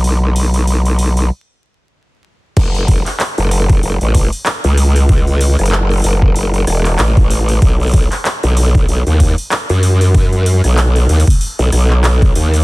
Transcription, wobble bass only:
X:1
M:4/4
L:1/16
Q:"Swing 16ths" 1/4=95
K:F#dor
V:1 name="Wobble bass" clef=bass
B,,,8 z8 | F,,,3 z2 F,,,3 F,,, A,,,2 z2 C,,3- | C,,3 F,,,3 F,,,4 E,,,2 A,,,4 | B,,,3 z2 B,,,3 B,,, D,,2 z2 F,,3- |
F,,3 B,,,3 D,, z2 B,,, B,,,4 D,,2 |]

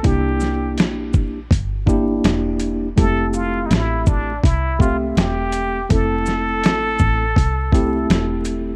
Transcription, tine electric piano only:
X:1
M:4/4
L:1/8
Q:"Swing 16ths" 1/4=82
K:F
V:1 name="Tine electric piano"
[B,DEG]4 z [B,DEG]3 | [_A,=A,CEG]4 z [A,CGe]3 | [A,CEA]4 z [A,CEG]3 |]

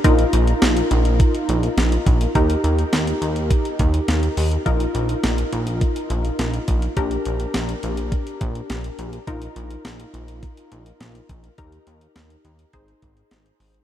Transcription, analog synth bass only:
X:1
M:4/4
L:1/16
Q:1/4=104
K:Bbmix
V:1 name="Analog synth bass" clef=bass
B,,,2 B,,,2 B,,,2 B,,,3 z B,,,2 B,,,2 B,,,2 | E,,2 E,,2 E,,2 E,,3 z E,,2 E,,2 E,,2 | B,,,2 B,,,2 B,,,2 B,,,3 z B,,,2 B,,,2 B,,,2 | B,,,2 B,,,2 B,,,2 B,,,3 z B,,,2 B,,,2 B,,,2 |
B,,,2 B,,,2 B,,,2 B,,,3 z B,,,2 B,,,2 B,,,2 | E,,2 E,,2 E,,2 E,,2 A,,,2 A,,,2 A,,,2 A,,,2 |]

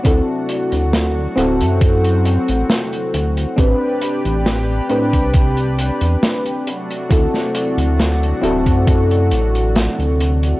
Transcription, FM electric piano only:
X:1
M:4/4
L:1/8
Q:1/4=68
K:Dmix
V:1 name="FM electric piano"
[CEFA]3 [CEFA]4- [CEFA] | [CDGB]3 [CDGB] z4 | [CEFA]3 [CEFA]4- [CEFA] |]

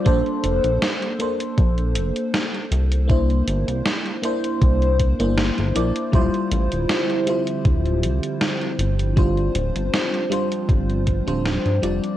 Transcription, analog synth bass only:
X:1
M:4/4
L:1/16
Q:"Swing 16ths" 1/4=79
K:Dm
V:1 name="Analog synth bass" clef=bass
B,,, z F,,, B,,, z4 B,,,2 F,,, z3 C,,2- | C,,2 G,,, C,, z4 C,,3 G,,,2 G,,, B,,, z | D,,, z A,,, D,,, z4 D,,,2 C,, z3 G,,,2- | G,,,2 D,,, G,,, z4 G,,,3 D,,,2 G,, F,,, z |]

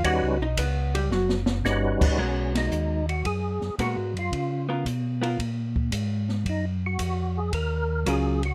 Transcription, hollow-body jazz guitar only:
X:1
M:4/4
L:1/8
Q:"Swing" 1/4=112
K:G#m
V:1 name="Hollow-body jazz guitar"
[Ff] [Dd] [B,B] [=G,=G] [F,F] z3 | [G,B,FA]3 z3 [G,B,FA] z | z [B,^EA] z [B,EA] z4 | z6 [F,C^EA] z |]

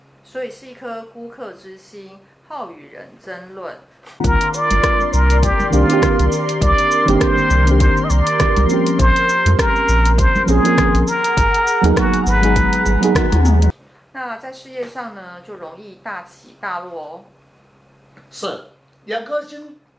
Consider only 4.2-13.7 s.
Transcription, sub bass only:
X:1
M:4/4
L:1/16
Q:"Swing 16ths" 1/4=101
K:Ab
V:1 name="Sub bass" clef=bass
C,, z2 G,,, z2 C,,3 z C,, z2 C,, z2 | C,, z2 G,,, z2 C,,3 z C,, z2 C,, z2 | B,,, z2 F,, z2 B,,,3 z B,,, z2 B,,, z2 | A,,, z2 E,, z2 A,,,3 z A,,, z2 E,,3 |]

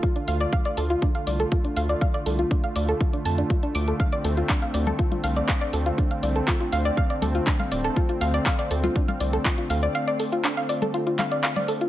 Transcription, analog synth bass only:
X:1
M:4/4
L:1/8
Q:1/4=121
K:Dm
V:1 name="Analog synth bass" clef=bass
z D,, z D,, z C,, z D,, | z C,, z D,, z F,, z D,, | z D,, z D,, z C,, z D,, | z C,, z D,, z D,, z D,,, |
z D,, z D,, z C,, z D,, | z8 |]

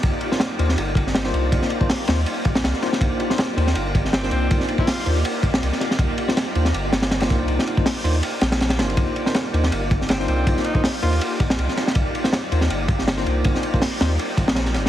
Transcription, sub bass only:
X:1
M:4/4
L:1/8
Q:"Swing 16ths" 1/4=161
K:Cm
V:1 name="Sub bass" clef=bass
C,, z2 E,, G,,,3 C,, | C,, z2 E,, z B,,, C,, z | C,, z2 E,, G,,,3 C,, | C,, z2 E,, z B,,, C,, z |
C,, z2 E,, G,,,3 C,, | C,, z2 E,, z B,,,2 G,,, | C,, z2 E,, G,,,3 C,, | C,, z2 E,, z B,,, C,, z |
C,, z2 E,, G,,,3 C,, | C,, z2 E,, z B,,,2 G,,, |]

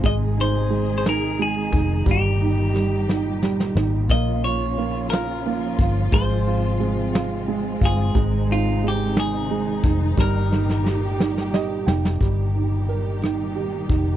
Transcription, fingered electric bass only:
X:1
M:6/8
L:1/8
Q:3/8=59
K:Ebmix
V:1 name="Fingered electric bass" clef=bass
A,,,4- A,,, F,,, | G,,,4- G,,, A,,, | B,,,4- B,,, G,,, | A,,,4- A,,, G,,, |
A,,,4- A,,, F,,, | G,,,4- G,,, F,,, | G,,,4- G,,, F,,, |]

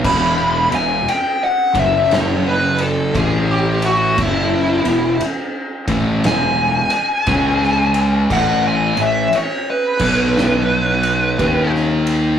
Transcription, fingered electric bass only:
X:1
M:4/4
L:1/8
Q:"Swing" 1/4=58
K:E
V:1 name="Fingered electric bass" clef=bass
E,,, E,,, z F,,,3 A,,,2 | F,,, E,,, z A,,, E,,, z C,,2 | A,,, A,,, z B,,,3 D,,2 |]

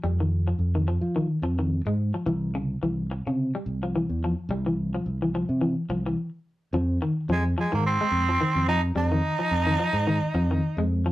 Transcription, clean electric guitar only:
X:1
M:4/4
L:1/16
Q:"Swing 16ths" 1/4=108
K:Fm
V:1 name="Clean electric guitar" clef=bass
G, E,2 F,2 E, F,2 E,2 F, E,2 A,2 F, | =E,2 D,2 E,2 z D,2 G,2 F, E,2 F,2 | G, =E,2 F,2 E, F,2 E,2 F, E,2 z3 | F,2 E,2 F,2 F, E,2 A,2 F, E,2 F,2 |
G, E,2 F,2 E, F,2 E,2 F, E,2 A,2 F, |]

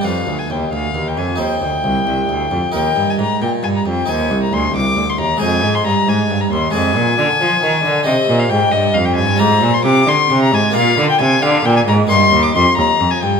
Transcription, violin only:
X:1
M:12/8
L:1/16
Q:3/8=89
K:Cm
V:1 name="Violin"
f3 a g2 f3 g a2 g12 | g3 a b2 g2 a b g2 a3 b c'2 d'3 c' b2 | a3 c' b2 a3 b c'2 a12 | e3 f g2 e2 f g a2 b3 c' d'2 c'3 b a2 |
f3 g a2 f2 g a b2 c'3 d' c'2 b3 a g2 |]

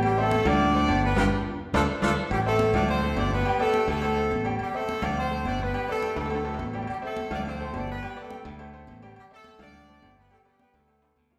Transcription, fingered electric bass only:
X:1
M:4/4
L:1/8
Q:1/4=210
K:Ddor
V:1 name="Fingered electric bass" clef=bass
A,,,3 D,,3 G,,,2 | G,,, z3 D,, z D,, z | A,,,3 D,,3 G,,,2 | z3 D,,3 A,,,2 |
z3 D,,3 G,,,2 | z3 D,,3 A,,,2 | z3 D,,3 G,,,2 | z3 D,,3 A,,,2 |
z3 D,,3 G,,,2 | z3 D,,3 D,,2 |]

